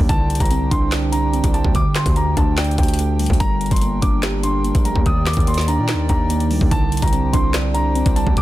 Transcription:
Already playing: synth keys D#3 G3 A#3 D4 D#4, harmonium G5
0.09 808-style bass C2, synth keys D3, harmonium D4 G4 C5, grand piano A5, kick, closed hi-hat
0.30 closed hi-hat
0.35 closed hi-hat
0.40 808-style bass C2, grand piano A#5, kick, closed hi-hat
0.46 closed hi-hat
0.51 synth keys C4, closed hi-hat
0.71 808-style bass C2, synth keys D4, grand piano C6, kick, closed hi-hat
0.92 synth keys D5, snare, clap, closed hi-hat
1.12 synth keys D4, grand piano A#5, closed hi-hat
1.33 synth keys C4, closed hi-hat
1.44 808-style bass C2, kick, closed hi-hat
1.54 synth keys G3, grand piano A5, closed hi-hat
1.64 808-style bass D2, kick
1.75 synth keys D3, grand piano D6, kick, closed hi-hat
1.95 grand piano C6, snare, clap, closed hi-hat
2.06 808-style bass D2, kick, closed hi-hat
2.16 synth keys A3, grand piano A#5, closed hi-hat
2.37 808-style bass D2, synth keys D4, grand piano A5, kick, closed hi-hat
2.57 synth keys D5, grand piano G5, snare, clap, closed hi-hat
2.64 closed hi-hat
2.71 closed hi-hat
2.78 808-style bass D2, grand piano G5, kick, closed hi-hat
2.83 closed hi-hat
2.88 closed hi-hat
2.94 closed hi-hat
2.99 synth keys A3, closed hi-hat
3.19 synth keys G3, closed hi-hat, open hi-hat
3.26 808-style bass D2, kick, closed hi-hat
3.33 closed hi-hat
3.40 808-style bass G1, synth keys G3, harmonium A#4, grand piano A#5, kick, closed hi-hat
3.61 closed hi-hat
3.66 closed hi-hat
3.71 808-style bass G1, grand piano C6, kick, closed hi-hat
3.76 closed hi-hat
3.81 synth keys A#3, closed hi-hat
4.02 808-style bass G1, synth keys D4, grand piano D6, kick, closed hi-hat
4.23 synth keys G4, snare, clap, closed hi-hat
4.43 synth keys D4, grand piano C6, closed hi-hat
4.64 synth keys A#3, closed hi-hat
4.75 808-style bass A#1, kick, closed hi-hat
4.85 synth keys A3, grand piano A#5, closed hi-hat
4.96 808-style bass D#2, kick
5.06 harmonium D#3 D5 G5, synth keys D#3, grand piano D#6, kick, closed hi-hat
5.26 grand piano D6, snare, clap, closed hi-hat
5.33 808-style bass D#2, kick, closed hi-hat
5.40 closed hi-hat
5.47 synth keys A#3, grand piano C6, closed hi-hat
5.54 snare, closed hi-hat
5.61 closed hi-hat
5.68 synth keys D4, grand piano A#5, closed hi-hat
5.78 808-style bass A#2
5.88 snare, clap, closed hi-hat
5.94 808-style bass D#2
6.09 808-style bass D#2, synth keys D4, grand piano A#5, kick, closed hi-hat
6.30 synth keys A#3, closed hi-hat
6.40 closed hi-hat
6.51 808-style bass D2, synth keys G3, open hi-hat
6.61 808-style bass D#2, kick
6.71 808-style bass C2, synth keys D3, harmonium D4 G4 C5, grand piano A5, kick, closed hi-hat
6.92 closed hi-hat
6.97 closed hi-hat
7.02 808-style bass C2, grand piano A#5, kick, closed hi-hat
7.08 closed hi-hat
7.13 synth keys C4, closed hi-hat
7.33 808-style bass C2, synth keys D4, grand piano C6, kick, closed hi-hat
7.54 synth keys D5, snare, clap, closed hi-hat
7.74 synth keys D4, grand piano A#5, closed hi-hat
7.95 synth keys C4, closed hi-hat
8.06 808-style bass C2, kick, closed hi-hat
8.16 synth keys G3, grand piano A5, closed hi-hat
8.27 808-style bass D2, kick
8.37 synth keys D3, harmonium A4 G5, grand piano D6, kick, closed hi-hat

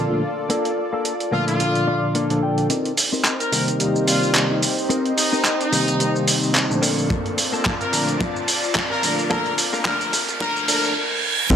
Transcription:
Already playing: clean electric guitar A#3 D4 A4, analog synth pad F4 A4 D5
0.09 tine electric piano A#2 D3 F3 A3 D4
0.50 clean electric guitar A#3 D4 A4, closed hi-hat
0.65 closed hi-hat
0.93 clean electric guitar A#3 D4 A4
1.05 closed hi-hat
1.20 closed hi-hat
1.32 tine electric piano A#2 D3 F3 A3 D4, clean electric guitar A#3 D4 A4, trumpet section F4
1.48 trumpet section F4, closed hi-hat
1.59 tine electric piano A#2 D3 F3 D4 A4, closed hi-hat
1.75 closed hi-hat
1.87 clean electric guitar D5, muted clean electric guitar stroke
2.03 muted clean electric guitar stroke
2.15 clean electric guitar A#3 D4 A4 F5, closed hi-hat
2.30 tine electric piano A#2 D3 F3 D4 A4, closed hi-hat
2.43 clean electric guitar G5
2.58 closed hi-hat
2.70 clean electric guitar C4 D#4 A#4, analog synth pad C4 D#4 G4 C5, closed hi-hat, riser, shaker
2.85 closed hi-hat
2.97 open hi-hat, shaker
3.12 clean electric guitar C4 D#4 A#4, shaker
3.25 clap, closed hi-hat, shaker
3.40 trumpet section A#4, closed hi-hat, shaker
3.52 tine electric piano C3 D#3 G3 A#3 D#4, muted clean electric guitar stroke, open hi-hat, shaker
3.67 muted clean electric guitar stroke, closed hi-hat, shaker
3.79 tine electric piano C3 D#3 G3 A#3 D#4, muted clean electric guitar stroke, closed hi-hat, shaker
3.96 shaker
4.07 tine electric piano C3 D#3 G3 A#3 D5, trumpet section F4, open hi-hat, shaker
4.23 shaker
4.35 muted clean electric guitar stroke, clap, closed hi-hat, shaker
4.50 tine electric piano C3 D#3 G3 A#3 D#4, muted clean electric guitar stroke
4.63 open hi-hat, shaker
4.78 shaker
4.89 clean electric guitar C4 D#4 A#4, closed hi-hat, shaker
5.06 closed hi-hat
5.17 trumpet section D#4, open hi-hat, shaker
5.32 clean electric guitar C4 D#4 A#4, shaker
5.45 clap, closed hi-hat, shaker
5.60 trumpet section D#4, closed hi-hat, shaker
5.72 tine electric piano C3 D#3 G3 A#3 D#4, muted clean electric guitar stroke, open hi-hat, shaker
5.87 muted clean electric guitar stroke, closed hi-hat, shaker
5.99 tine electric piano C3 D#3 G3 A#3 D#4, muted clean electric guitar stroke, closed hi-hat, shaker
6.16 shaker
6.28 open hi-hat, shaker
6.43 shaker
6.55 muted clean electric guitar stroke, clap, closed hi-hat, shaker
6.69 tine electric piano A#2 D3 F3 A3 D4, muted clean electric guitar stroke, shaker
6.82 clean electric guitar A#3 D4 A4, analog synth pad F4 D5 A5, open hi-hat, shaker
6.99 shaker
7.10 kick, closed hi-hat, shaker
7.26 closed hi-hat
7.38 open hi-hat, shaker
7.52 clean electric guitar A#3 D4 A4, shaker
7.65 kick, clap, closed hi-hat, shaker
7.81 trumpet section A#4, closed hi-hat, shaker
7.92 tine electric piano A#2 D3 F3 A3 D4, muted clean electric guitar stroke, open hi-hat, shaker
8.08 muted clean electric guitar stroke, closed hi-hat, shaker
8.20 muted clean electric guitar stroke, kick, closed hi-hat, shaker
8.36 shaker
8.48 open hi-hat, shaker
8.64 shaker
8.75 muted clean electric guitar stroke, kick, clap, closed hi-hat, shaker
8.90 trumpet section A#4, muted clean electric guitar stroke
9.02 tine electric piano A#2 D3 F3 A3 D4, open hi-hat, shaker
9.19 shaker
9.30 tine electric piano A#2 D3 F3 A3 D4, clean electric guitar A#3 D4 A4, trumpet section A#4, kick, closed hi-hat, shaker
9.46 closed hi-hat
9.58 open hi-hat, shaker
9.73 clean electric guitar A#3 D4 A#4, shaker
9.85 tine electric piano A#2 D3 F3 A3 D4, trumpet section A#4, kick, clap, closed hi-hat, shaker
10.01 closed hi-hat, shaker
10.12 muted clean electric guitar stroke, open hi-hat, shaker
10.28 muted clean electric guitar stroke, closed hi-hat, shaker
10.40 tine electric piano A#2 D3 F3 A3 D4, trumpet section A#4, muted clean electric guitar stroke, kick, closed hi-hat, reverse cymbal, shaker
10.56 shaker
10.67 tine electric piano A#2 D3 F3 A3 D4, trumpet section A#4, open hi-hat, shaker
10.84 shaker
11.50 analog synth bass C2, tine electric piano C3 D#3 G3 A#3 D#4, clean electric guitar C4 D#4 G4 A#4, kick, closed hi-hat, crash, shaker

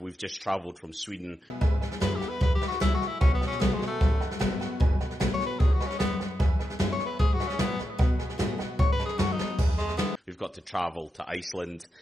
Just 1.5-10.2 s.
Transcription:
Already playing: steel-string acoustic guitar B3 E4
1.61 steel-string acoustic guitar E2, upright bass G#2, honky-tonk piano B4 E5 G#5, kick, snare
1.81 honky-tonk piano B4 E5 G#5, muted upright bass stroke, snare
1.91 snare
2.00 upright bass F#2, steel-string acoustic guitar D3 G#3 B3 E4, honky-tonk piano B4 E5 G#5, tenor saxophone B4, snare, hi-hat pedal
2.16 tenor saxophone G4
2.20 steel-string acoustic guitar B3 E4, honky-tonk piano B4 E5 F#5, muted upright bass stroke, snare
2.29 tenor saxophone B4
2.41 upright bass E2, steel-string acoustic guitar G#2, honky-tonk piano B4 E5 B5, tenor saxophone B4, kick, snare
2.55 tenor saxophone G4
2.61 honky-tonk piano B4 E5 B5, muted upright bass stroke, snare
2.68 tenor saxophone F#4, snare
2.80 upright bass C#2, steel-string acoustic guitar A2, tenor saxophone E4, honky-tonk piano B4 E5 G#5, snare, hi-hat pedal
2.95 tenor saxophone F#4
3.01 honky-tonk piano B4 E5 G#5, muted upright bass stroke, snare
3.07 tenor saxophone E4
3.21 upright bass B1, steel-string acoustic guitar B2, tenor saxophone C#4, honky-tonk piano B4 D#5 F#5, kick, snare
3.34 tenor saxophone B3
3.41 honky-tonk piano B4 D#5 F#5, muted upright bass stroke, snare
3.47 tenor saxophone C#4
3.51 snare
3.59 upright bass A#1, steel-string acoustic guitar D#3 A3 B3 F#4, tenor saxophone B3, honky-tonk piano B4 D#5 G#5, snare, hi-hat pedal
3.74 tenor saxophone G#3
3.79 steel-string acoustic guitar B3 F#4, honky-tonk piano B4 D#5 G#5, muted upright bass stroke, snare
3.87 tenor saxophone A3
4.00 upright bass A1, steel-string acoustic guitar F#2, honky-tonk piano B4 D#5 F#5, kick, snare
4.20 honky-tonk piano B4 D#5 F#5, muted upright bass stroke, snare
4.31 snare
4.39 upright bass G#1, steel-string acoustic guitar D#3 A3 B3 F#4, honky-tonk piano B4 D#5 F#5, snare, hi-hat pedal
4.60 steel-string acoustic guitar B3 F#4, honky-tonk piano B4 D#5 F#5, muted upright bass stroke, snare
4.80 upright bass F#1, steel-string acoustic guitar B2, honky-tonk piano B4 D#5 G#5, kick, snare
5.00 honky-tonk piano B4 D#5 F#5, muted upright bass stroke, snare
5.11 snare
5.20 upright bass A1, steel-string acoustic guitar D#3 A3 B3 F#4, honky-tonk piano B4 D#5 F#5, snare, hi-hat pedal
5.34 tenor saxophone C#5
5.40 steel-string acoustic guitar B3 F#4, honky-tonk piano B4 D#5 G#5, muted upright bass stroke, snare
5.46 tenor saxophone B4
5.60 upright bass C#2, steel-string acoustic guitar G#2, tenor saxophone G#4, honky-tonk piano B4 D#5 F#5, kick, snare
5.73 tenor saxophone F#4
5.80 honky-tonk piano B4 D#5 G#5, muted upright bass stroke, snare
5.87 tenor saxophone C#4, snare
5.99 upright bass D#2, steel-string acoustic guitar F#2, tenor saxophone B3, honky-tonk piano B4 D#5 F#5, snare, hi-hat pedal
6.20 honky-tonk piano B4 D#5 F#5, muted upright bass stroke, snare
6.39 steel-string acoustic guitar E2, upright bass E2, honky-tonk piano B4 E5 G#5, kick, snare
6.59 honky-tonk piano B4 E5 G#5, muted upright bass stroke, snare
6.70 snare
6.79 upright bass F#2, steel-string acoustic guitar D3 G#3 B3 E4, honky-tonk piano B4 E5 G#5, snare, hi-hat pedal
6.93 tenor saxophone C#5
6.99 steel-string acoustic guitar B3 E4, honky-tonk piano B4 E5 G#5, muted upright bass stroke, snare
7.06 tenor saxophone B4
7.19 steel-string acoustic guitar G#2, upright bass G#2, tenor saxophone G#4, honky-tonk piano B4 E5 G#5, kick, snare
7.34 tenor saxophone F#4
7.40 honky-tonk piano B4 E5 G#5, muted upright bass stroke, snare
7.48 tenor saxophone C#4, snare
7.59 steel-string acoustic guitar A2, upright bass A#2, tenor saxophone B3, honky-tonk piano B4 E5 G#5, snare, hi-hat pedal
7.79 honky-tonk piano B4 E5 B5, muted upright bass stroke, snare
7.98 steel-string acoustic guitar B2, upright bass B2, honky-tonk piano B4 D#5 F#5, kick, snare
8.19 honky-tonk piano B4 D#5 G#5, muted upright bass stroke, snare
8.29 snare
8.38 upright bass A2, steel-string acoustic guitar D#3 A3 B3 F#4, honky-tonk piano B4 D#5 G#5, snare, hi-hat pedal
8.58 steel-string acoustic guitar B3 F#4, honky-tonk piano B4 D#5 F#5, muted upright bass stroke, snare
8.79 steel-string acoustic guitar F#2, upright bass G#2, honky-tonk piano B4 D#5 F#5, tenor saxophone C#5, kick, snare
8.92 tenor saxophone B4
8.99 honky-tonk piano B4 D#5 A5, muted upright bass stroke, snare
9.06 tenor saxophone G#4, snare
9.18 upright bass F#2, steel-string acoustic guitar D#3 A3 B3 F#4, tenor saxophone F#4, honky-tonk piano B4 D#5 A5, snare, hi-hat pedal
9.32 tenor saxophone D#4
9.38 steel-string acoustic guitar B3 F#4, honky-tonk piano B4 D#5 A5, muted upright bass stroke, snare
9.59 steel-string acoustic guitar E2, upright bass E2, honky-tonk piano B4 E5 G#5, kick, snare, crash
9.78 tenor saxophone G#3, honky-tonk piano B4 E5 G#5, snare
9.89 snare
9.97 steel-string acoustic guitar D3 G#3 B3 E4, tenor saxophone B3, honky-tonk piano B4 E5 G#5, snare, hi-hat pedal

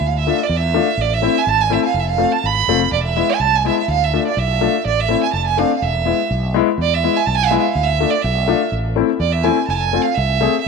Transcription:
0.01 fretless electric bass D2
0.07 violin F5
0.19 violin E5
0.27 upright piano A3 D4 F4
0.43 violin D5
0.49 fretless electric bass E2
0.57 violin E5
0.74 upright piano A3 D4 F4
0.97 fretless electric bass A1, violin D5
1.14 violin E5
1.22 upright piano A3 C4 E4
1.38 violin G#5
1.47 fretless electric bass G#1, violin A5
1.61 violin G#5
1.70 upright piano A3 C4 E4, violin E5
1.82 violin F5 G#5
1.94 fretless electric bass F1, violin F5
1.99 violin E5
2.10 violin F5
2.18 upright piano A3 C4 F4
2.32 violin A5
2.44 fretless electric bass G#1, violin B5
2.68 fretless electric bass F1, upright piano A3 C4 F4
2.91 fretless electric bass E1, violin D5
3.03 violin E5
3.16 upright piano G#3 B3 E4
3.30 violin G#5
3.40 fretless electric bass C2, violin A5
3.55 violin G#5
3.65 upright piano G#3 B3 E4, violin E5
3.79 violin E5
3.88 fretless electric bass D2, violin F5
4.04 violin E5
4.14 upright piano A3 D4 F4
4.27 violin D5
4.37 fretless electric bass B1, violin E5
4.61 upright piano A3 D4 F4
4.85 fretless electric bass A1, violin D5
5.00 violin E5
5.09 upright piano A3 C4 E4
5.23 violin G#5
5.33 fretless electric bass F1, violin A5
5.47 violin G#5
5.57 upright piano A3 C4 D4, violin F5
5.77 violin F5
5.82 fretless electric bass E1, violin E5
6.05 upright piano G#3 B3 E4
6.31 fretless electric bass B1
6.54 upright piano G#3 B3 E4
6.78 fretless electric bass E2
6.82 violin D5
6.94 violin E5
7.04 upright piano G#3 B3 E4
7.16 violin G#5
7.26 fretless electric bass B1, violin A5
7.36 violin G#5
7.43 violin F5 G#5
7.48 upright piano G#3 B3, violin E5
7.52 upright piano E4
7.58 violin E5 F5
7.69 violin F5
7.75 fretless electric bass D2
7.83 violin E5
8.00 upright piano A3 D4 F4
8.10 violin D5
8.22 fretless electric bass B1, violin E5
8.48 upright piano A3 D4 F4
8.72 fretless electric bass A1
8.96 upright piano A3 C4 E4
9.20 fretless electric bass E2, violin D5
9.32 violin E5
9.44 upright piano A3 C4 E4, violin G#5
9.67 fretless electric bass F1, violin G#5 A5
9.71 violin A5
9.77 violin G#5
9.93 upright piano A3 C4 F4
10.02 violin F5
10.15 fretless electric bass C2, violin E5
10.41 upright piano A3 C4 G#4
10.61 violin E5

